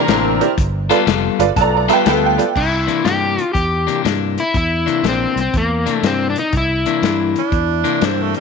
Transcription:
Already playing: A#4
0.07 A1 C3 E3 A#3 C4 D4 E4 C5, snare, closed hi-hat
0.41 E4 G4 A#4 D5, closed hi-hat
0.58 G1, kick, closed hi-hat
0.90 G3 B3 F4 A4 B4 D5, closed hi-hat
1.06 F1 G3 B3 F4 A4, snare, closed hi-hat
1.39 G1 F4 A4 B4 D5, closed hi-hat
1.56 B1 A3 B3 F4 A4 A5, kick, closed hi-hat
1.61 D5 A#5
1.77 D5 A#5
1.88 G3 B3 F4 A4 B4 E5, closed hi-hat
1.92 B4 G5
2.05 D2 G3 A3 B3 F4 A4, snare, closed hi-hat
2.09 B4 G5
2.26 G5
2.38 F4 A4 B4 D5, closed hi-hat
2.56 C2 E4, kick, crash
2.87 C3 E3 A#3 D4, closed hi-hat
3.04 G2 C3 E3 A#3 D4 G4, snare, closed hi-hat
3.38 closed hi-hat
3.53 E2 G4, kick, closed hi-hat
3.87 C3 E3 A#3 D4, closed hi-hat
4.03 G2 C3 E3 A#3 D4, snare, closed hi-hat
4.38 E4, closed hi-hat
4.54 E2 E4, kick, closed hi-hat
4.86 C3 E3 A#3 D4, closed hi-hat
5.03 A#1 C3 E3 A#3 D4, snare, closed hi-hat
5.08 C4
5.36 C2, closed hi-hat
5.41 C4
5.54 E2 A#3, kick, closed hi-hat
5.86 C3 E3 A#3 D4, closed hi-hat
5.94 A3
6.03 G2 C3 E3 A#3 C4 D4, snare, closed hi-hat
6.30 D4
6.36 D#4, closed hi-hat
6.53 C2, kick, closed hi-hat
6.57 E4
6.86 C3 E3 A#3 D4, closed hi-hat
7.02 G2 C3 E3 A#3 D4, snare, closed hi-hat
7.36 D4, closed hi-hat
7.52 E2, kick, closed hi-hat
7.84 C3 E3 A#3 D4, closed hi-hat
8.01 G2 C3 E3 A#3 C4 D4, snare, closed hi-hat
8.22 A3
8.34 G3, closed hi-hat

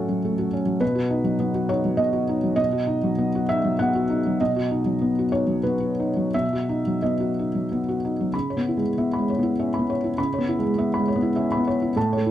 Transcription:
Already playing: A2 F#3 A3 C#4 F#4 A4 C#5
0.09 F#3
0.25 A3
0.38 F#4
0.53 C#4
0.66 F#3
0.80 B2 B4
0.95 F#4
1.10 D#4
1.24 F#3
1.40 B3
1.55 F#4
1.69 D#4 C#5
1.85 F#3
1.97 B3 D#5
2.13 F#4
2.29 D#4
2.44 F#3
2.56 B2 D#5
2.72 F#4
2.87 D#4
3.03 F#3
3.18 B3
3.35 F#4
3.49 D#4 E5
3.64 F#3
3.79 B3 F#5
3.95 F#4
4.10 D#4
4.27 F#3
4.41 B2 D#5
4.56 F#4
4.71 D#4
4.86 F#3
5.01 B3
5.19 F#4
5.32 D#4 C#5
5.47 F#3
5.63 B3 B4
5.80 F#4
6.00 D#4
6.17 F#3
6.34 B2 E5
6.53 F#4
6.69 D#4
6.87 F#3
7.02 B3 D#5
7.20 F#4
7.39 D#4
7.55 F#3
7.72 B3
7.89 F#4
8.05 D#4
8.21 F#3
8.34 C#3 B5
8.50 C#5
8.57 B3
8.68 E4
8.77 G#3
8.82 G#3
8.98 B3 E5
9.13 B5
9.19 G#3
9.30 C#5
9.39 B3
9.43 E4
9.59 C#4 E5
9.74 B5
9.79 B3
9.90 C#5
10.04 E4
10.18 C#3 B5
10.34 C#5
10.38 B3
10.49 E4
10.59 G#3
10.63 G#3
10.78 B3 E5
10.94 B5
10.99 G#3
11.08 C#5
11.16 B3
11.22 E4
11.36 C#4 E5
11.52 B5
11.57 B3
11.67 C#5
11.82 E4
11.96 A2 A5
12.13 C#5
12.17 A3
12.26 E4

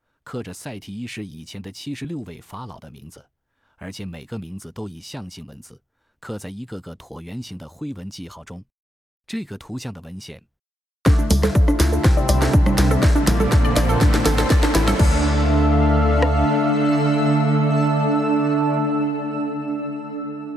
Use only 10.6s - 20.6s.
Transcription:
11.06 D3 A3 D4 E4 F4, kick, cross-stick, snare, riser, shaker
11.19 D4, shaker
11.30 D2 A4, open hi-hat, low conga, shaker
11.43 A4, cross-stick, snare, low conga, shaker
11.55 D5, kick, shaker
11.68 D4, cross-stick, shaker
11.80 D2 E4, snare, open hi-hat, shaker
11.92 A4, shaker
12.04 C3 G3 C4 D4 E4, kick, cross-stick, snare, shaker
12.17 D5, shaker
12.29 C2 D5, cross-stick, open hi-hat, shaker
12.42 A4, snare, shaker
12.53 D4, kick, shaker
12.66 D4, cross-stick, low conga, shaker
12.78 C2 A#4, snare, open hi-hat, shaker
12.91 A4, cross-stick, shaker
13.03 A#3 F4 C5 D5, kick, snare, shaker
13.15 D4, shaker
13.27 A#1 A#2 F3 A#3 E4, snare, open hi-hat, low conga, shaker
13.40 A4, low conga, shaker
13.52 D4, kick, snare, shaker
13.65 D5, shaker
13.76 A#1 D5, snare, open hi-hat, shaker
13.89 A4, shaker
14.01 A2 E3 A3 D4 E4 A4, kick, snare, shaker
14.14 D4, snare, shaker
14.26 A1 A4, snare, open hi-hat, shaker
14.38 A4, snare, shaker
14.50 D5, kick, snare, open hi-hat, shaker
14.63 D4, snare, shaker
14.75 A1 E4, snare, open hi-hat, shaker
14.87 A4, snare, low conga, shaker
14.99 D2 D3 A3 D4 A4 E5 F5, kick, crash
15.07 A4
15.15 E6
16.22 cross-stick

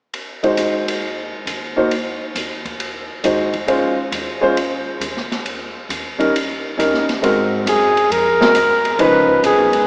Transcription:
0.14 ride
0.43 G#3 D#4 F#4 C5, ride
0.57 D#2, hi-hat pedal, ride
0.88 ride
1.46 D#2, hi-hat pedal, ride
1.76 A#3 D#4 F#4 C5
1.91 ride
2.35 D#2, hi-hat pedal, ride
2.65 kick, ride
2.80 ride
3.24 D#2 G#3 D#4 F#4 C5, hi-hat pedal, ride
3.53 kick, ride
3.67 G#3 C#4 F4 C5, ride
4.11 D#2, hi-hat pedal, ride
4.41 G#3 C#4 F4 C5
4.57 ride
5.00 D#2, hi-hat pedal, ride
5.17 snare
5.32 snare, ride
5.46 ride
5.89 D#2, hi-hat pedal, ride
6.18 G3 C#4 D#4 A#4, ride
6.36 ride
6.77 D#2 G3 C#4 D#4 A#4, hi-hat pedal, ride
6.94 snare
7.09 snare, ride
7.22 G#2 G#3 C4 F#4 A#4, ride
7.66 F#2 G#4, hi-hat pedal, ride
7.96 muted upright bass stroke, ride
8.10 F2 A#4, ride
8.40 G#3 C4 F#4 A#4, snare
8.55 D#2, hi-hat pedal, ride
8.85 ride
8.99 C#2 F3 C#4 D#4 B4, ride
9.29 kick
9.43 C2 G#4, hi-hat pedal, ride
9.58 B1
9.72 G#1, ride

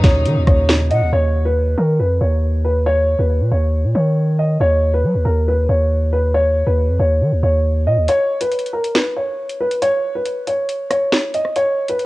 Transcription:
Already playing: A#2 C#3 F#3 D#4
0.04 D#2 C#5, kick, snare, closed hi-hat
0.25 D#3, closed hi-hat
0.36 D#2
0.47 D#2 C#5, kick, cross-stick, closed hi-hat
0.69 snare
0.91 A#2 D#5 F#5, closed hi-hat
1.02 D#2
1.12 D#2 C#5
1.45 B4
1.78 D#3 A#4
1.99 F2 B4
2.21 D#2 C#5
2.65 B4
2.86 C#5
3.19 D#2 B4
3.41 A#2
3.52 D#2 C#5
3.84 A#2
3.95 D#3 C#5
4.39 D#5
4.60 D#2 C#5
4.94 B4
5.04 F#3
5.15 D#2
5.25 D#2 A#4
5.48 B4
5.69 D#2 C#5
6.13 B4
6.34 C#5
6.66 D#2 B4
6.89 F2
6.99 D#2 C#5
7.21 D#3
7.32 D#2
7.43 D#2 C#5
7.86 A#2 D#5
7.97 D#2
8.08 C#5, closed hi-hat
8.41 B4, closed hi-hat
8.52 closed hi-hat
8.59 closed hi-hat
8.66 closed hi-hat
8.73 A#4
8.84 closed hi-hat
8.95 B4, snare, closed hi-hat
9.17 C#5
9.49 closed hi-hat
9.60 B4
9.71 closed hi-hat
9.82 C#5, closed hi-hat
10.15 B4
10.25 closed hi-hat
10.47 C#5, closed hi-hat
10.69 closed hi-hat
10.91 C#5, cross-stick, closed hi-hat
11.12 snare
11.34 D#5, closed hi-hat
11.45 cross-stick
11.56 C#5, closed hi-hat
11.89 B4, closed hi-hat
11.99 closed hi-hat

